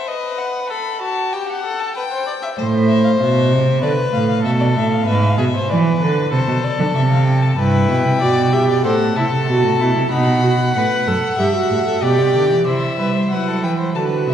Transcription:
0.07 B4 D#5
0.39 F#5
0.70 A4 B5
1.02 F#4 A5
1.33 G4 G5
1.49 F#5
1.64 A4
1.80 A5
1.95 B4 G5
2.12 C5
2.27 D5
2.42 E5
2.58 A2 C5
2.88 E5
3.04 F5
3.20 B2 E5
3.51 C3
3.82 D3 B4 D5
4.13 A2 F5
4.29 F5
4.44 B2 A4 E5
4.60 D5
4.75 A2 E5
4.92 F5
5.06 G#2 B4 E5
5.15 F5
5.23 E5
5.30 F5
5.38 B2 G#4 E5
5.54 C5
5.69 E3 B4 D5
6.01 D3 B4
6.32 C3 A4 C5
6.48 B2
6.64 D5
6.79 D3
6.95 C3 E5
7.11 F5
7.27 G5
7.42 A5
7.58 G2 E4 B4 G5
7.89 B2
8.05 C3
8.21 B2 F#4 D5
8.53 G4 E5
8.69 D5
8.84 A2 A4 C5 F#5
9.16 C3 E4 A4 A5
9.32 C3
9.48 B2 F#4
9.63 A2
9.79 B2 E4
9.95 C3
10.11 B2 D#4 F#5 B5
10.43 F#4
10.75 A2 B4 F#5
11.07 F#2 A4
11.39 G2 G4 E5
11.55 F#4
11.71 A2
11.87 A4
12.02 B2 G4 D5 G5
12.18 C3
12.35 D3
12.51 E3
12.67 C3 E4 C5 E5
12.99 G3 B4
13.16 C5
13.31 F#3 E4 B4 F#5
13.48 A4
13.63 E3 B4 G5
13.80 C5
13.95 D3 F#4 B4 A5
14.27 C3 E5

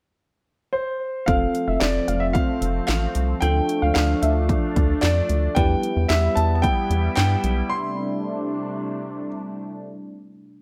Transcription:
0.73 C5
1.26 F1 F3 A3 C4 F4 A4 F5, kick, closed hi-hat
1.55 closed hi-hat
1.68 F1 E5
1.80 F1 D5, snare, closed hi-hat
2.08 F1 F5, closed hi-hat
2.20 E5
2.33 F5, kick, closed hi-hat
2.62 F1, closed hi-hat
2.87 A1 F5, snare, clap, closed hi-hat
3.15 C2, closed hi-hat
3.41 D2 A3 D4 F4 A4 G5, closed hi-hat
3.69 closed hi-hat
3.82 D2 F5
3.94 D2 F5, snare, closed hi-hat
4.22 D2 E5, closed hi-hat
4.49 kick, closed hi-hat
4.76 D2, kick, closed hi-hat
5.01 F2 D5, snare, clap, closed hi-hat
5.29 D2, closed hi-hat
5.55 E2 G3 B3 E4 G4 B4 G5, kick, closed hi-hat
5.83 closed hi-hat
5.97 E2
6.09 E2 E5, snare, closed hi-hat
6.35 E2 A5, closed hi-hat
6.55 A5
6.62 G5, kick, closed hi-hat
6.90 E2, closed hi-hat
7.16 G2 G5, snare, clap, closed hi-hat
7.44 B1, closed hi-hat
7.70 C3 A3 D4 C6

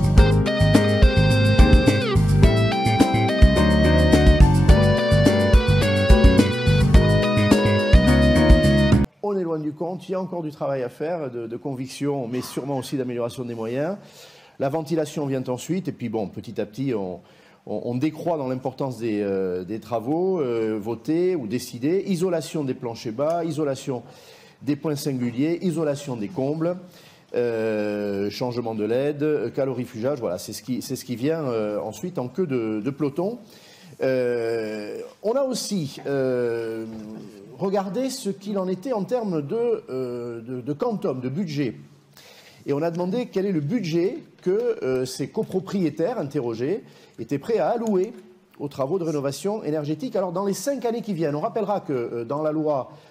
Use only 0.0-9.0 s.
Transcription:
Already playing: F3 C#4 D#4 G4
0.03 G1, shaker
0.17 G#1 C3 G#3 A#3 G4 A#4 C5, kick, closed hi-hat, shaker
0.24 C4
0.31 shaker
0.46 D#5, closed hi-hat
0.60 G#1, snare, shaker
0.74 G#2 G#3 C4 G4 A#4 D#5, snare, closed hi-hat, shaker
0.88 shaker
1.02 C5, kick, closed hi-hat
1.16 G#1, snare, shaker
1.30 G#1, closed hi-hat, shaker
1.45 shaker
1.58 D#2 G#3 C4 G4 C5, kick, closed hi-hat, shaker
1.73 kick, shaker
1.86 G#2, snare, closed hi-hat, shaker
2.01 shaker
2.15 G#1, open hi-hat, shaker
2.28 G1, shaker
2.42 A1 G3 A3 B3 E4 A4 E5, kick, closed hi-hat, shaker
2.49 C4
2.57 shaker
2.72 G5, closed hi-hat
2.85 A2, snare, shaker
2.99 G3 C4 E4 C5 G5, muted slap bass stroke, snare, closed hi-hat, shaker
3.14 A2, shaker
3.28 D#5, closed hi-hat
3.42 C2, kick, shaker
3.56 D2 D#3 F#3 C4 D4 D#4 C5 F#5, closed hi-hat, shaker
3.71 shaker
3.84 D#2 F#3 D4 D#4 C5, closed hi-hat, shaker
3.99 shaker
4.12 D2 F#5, snare, closed hi-hat, shaker
4.27 kick, shaker
4.40 F#1 A5, kick, open hi-hat, shaker
4.54 shaker
4.68 G1 B2 A3 F#4 G4 A#4 D5, kick, closed hi-hat, shaker
4.76 B4
4.83 shaker
4.97 D5, closed hi-hat
5.11 G1, snare, shaker
5.25 G2 A3 F#4 G4 A#4, snare, closed hi-hat, shaker
5.33 B4
5.40 shaker
5.53 B4, kick, closed hi-hat
5.68 G1, shaker
5.82 G2 C#5, closed hi-hat, shaker
5.96 shaker
6.09 A3 F#4 G4 B4, kick, closed hi-hat, shaker
6.24 F#2, kick, shaker
6.38 G2 B4, snare, closed hi-hat, shaker
6.52 shaker
6.66 G1, open hi-hat, shaker
6.80 F#1, shaker
6.94 G#1 G#3 D#4 F#4 A#4 D#5, kick, closed hi-hat, shaker
7.01 B4
7.09 shaker
7.22 D#5, closed hi-hat
7.37 G#2, snare, shaker
7.50 G#3 D#4 F#4 A#4 C#5, muted slap bass stroke, snare, closed hi-hat, shaker
7.58 B4
7.65 G#2, shaker
7.79 closed hi-hat
7.93 B1 D#5, kick, snare, shaker
8.07 C#2 D#3 B3 D#4 F4 C#5, closed hi-hat, shaker
8.22 snare, shaker
8.35 D#2 B3 D#4 F4 C#5, closed hi-hat, shaker
8.49 kick, shaker
8.64 C#2, snare, shaker
8.78 shaker
8.92 C#2, mid tom, shaker

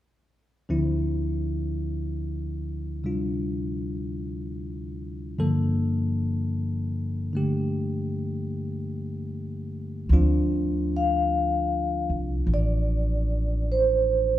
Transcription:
0.69 D2 D3 F3 C4 E4
3.04 C3 G3 D4 F4
5.38 G2 D3 F3 A#3 A4
7.33 D3 A3 G4
10.09 D2 F3 C4 D4
10.14 F4
10.97 F5
12.10 C2
12.47 A1
12.54 D5
13.72 C5

